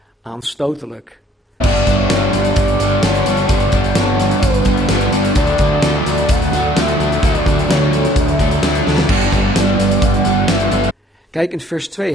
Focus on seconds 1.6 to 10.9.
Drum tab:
CC |x---------------|----------------|----------------|----------------|
HH |-xx-x-xxxxx-xxxx|xxxxx-xxxxxxxxxx|xxx-x-xxxxx-xxxx|xxxxx-xxxxxxxx--|
SD |----o-------o---|----o-o-----o---|----o-o-----o---|----o-------o-oo|
BD |o-o-----o-------|o-o-----o-o-----|o-o-----o-------|o-o-----o-o-----|

CC |x---------------|
HH |-xx-x-xxxxx-xxxx|
SD |----o-o-----o---|
BD |o-o-----o-------|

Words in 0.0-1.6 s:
aanstotelijk.